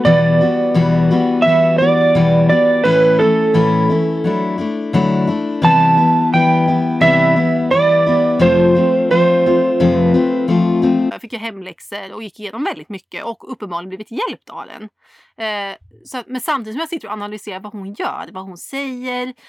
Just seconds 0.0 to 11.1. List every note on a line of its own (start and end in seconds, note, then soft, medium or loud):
0.05 0.40 E2 medium
0.05 0.40 B2 medium
0.05 0.41 E3 medium
0.05 0.40 G3 medium
0.05 0.41 B3 medium
0.05 0.40 F#4 medium
0.05 1.49 D5 medium
0.41 0.74 E3 soft
0.41 0.74 G3 soft
0.41 0.74 B3 medium
0.41 0.75 F#4 medium
0.74 1.10 E2 medium
0.74 1.10 B2 medium
0.74 1.10 E3 medium
0.74 1.10 G3 medium
0.74 1.10 B3 medium
0.74 1.09 F#4 medium
1.11 1.44 E3 medium
1.11 1.46 G3 medium
1.11 1.46 B3 medium
1.11 1.45 F#4 medium
1.42 1.80 E3 medium
1.42 1.76 E5 loud
1.47 1.81 G3 medium
1.47 1.80 B3 medium
1.47 1.80 F#4 medium
1.78 2.14 G3 soft
1.78 2.15 B3 soft
1.78 2.15 F#4 soft
1.78 2.48 D5 medium
1.83 2.15 E3 soft
2.15 2.50 E2 medium
2.15 2.49 B2 medium
2.15 2.50 E3 medium
2.15 2.50 G3 medium
2.15 2.50 B3 medium
2.15 2.49 F#4 medium
2.49 2.84 E3 soft
2.49 2.85 G3 soft
2.49 2.84 B3 soft
2.49 2.85 F#4 soft
2.49 2.85 D5 medium
2.84 3.19 A2 medium
2.84 3.19 E3 medium
2.84 3.19 A3 medium
2.84 3.19 C#4 medium
2.84 3.18 E4 medium
2.84 3.20 B4 medium
3.19 3.53 A3 soft
3.19 3.54 C#4 medium
3.19 3.54 E4 medium
3.19 4.54 A4 medium
3.54 3.88 A2 medium
3.54 3.89 E3 medium
3.54 3.89 A3 medium
3.54 3.89 C#4 medium
3.54 3.88 E4 medium
3.89 4.24 A3 soft
3.89 4.24 C#4 soft
3.89 4.24 E4 medium
4.24 4.58 F#3 medium
4.24 4.59 A3 medium
4.24 4.58 D4 medium
4.24 4.57 E4 medium
4.58 4.93 A3 soft
4.58 4.93 D4 soft
4.58 4.93 E4 soft
4.93 5.28 D3 medium
4.93 5.28 F#3 medium
4.93 5.28 A3 medium
4.93 5.27 D4 medium
4.93 5.26 E4 medium
5.27 5.62 A3 soft
5.27 5.63 D4 medium
5.27 5.62 E4 medium
5.62 5.97 C3 medium
5.62 5.97 E3 medium
5.62 5.97 G3 medium
5.62 5.97 B3 medium
5.62 5.95 E4 medium
5.62 6.29 A5 loud
5.97 6.32 G3 soft
5.97 6.32 B3 soft
5.97 6.31 E4 medium
6.33 6.67 E3 medium
6.33 6.67 G3 medium
6.33 6.68 B3 medium
6.33 6.67 E4 medium
6.33 7.04 G5 loud
6.68 7.00 G3 soft
6.68 7.01 B3 soft
6.68 7.02 E4 medium
7.01 7.36 C3 medium
7.01 7.36 E3 medium
7.01 7.36 G3 medium
7.01 7.35 B3 medium
7.01 7.35 E4 medium
7.01 7.71 E5 loud
7.36 7.71 G3 soft
7.36 7.71 B3 medium
7.36 7.71 E4 medium
7.71 8.05 E3 medium
7.71 8.06 G3 medium
7.71 8.06 B3 medium
7.71 8.05 E4 medium
7.71 8.41 D5 loud
8.06 8.40 G3 soft
8.06 8.41 B3 soft
8.06 8.40 E4 soft
8.39 8.74 F2 medium
8.39 8.75 C3 medium
8.39 8.74 F3 medium
8.39 8.75 A3 medium
8.39 8.75 C4 medium
8.39 8.74 F4 medium
8.39 9.10 C5 medium
8.75 9.10 F3 soft
8.75 9.09 A3 soft
8.75 9.10 C4 medium
8.75 9.09 F4 medium
9.11 9.45 F3 medium
9.11 9.45 A3 medium
9.11 9.45 C4 medium
9.11 9.45 F4 medium
9.11 9.98 C5 medium
9.46 9.79 F3 soft
9.46 9.79 A3 medium
9.46 9.80 C4 medium
9.46 9.79 F4 medium
9.80 10.14 F2 medium
9.80 10.14 C3 medium
9.80 10.14 F3 medium
9.80 10.14 A3 medium
9.80 10.13 C4 medium
9.80 10.13 F4 medium
9.98 10.45 B4 medium
10.14 10.47 F3 soft
10.14 10.47 A3 soft
10.14 10.47 C4 medium
10.14 10.48 F4 medium
10.48 10.82 F3 medium
10.48 10.82 A3 medium
10.48 10.82 C4 medium
10.48 10.81 F4 medium
10.82 11.11 F3 soft
10.82 11.11 A3 medium
10.82 11.11 C4 medium
10.82 11.11 F4 medium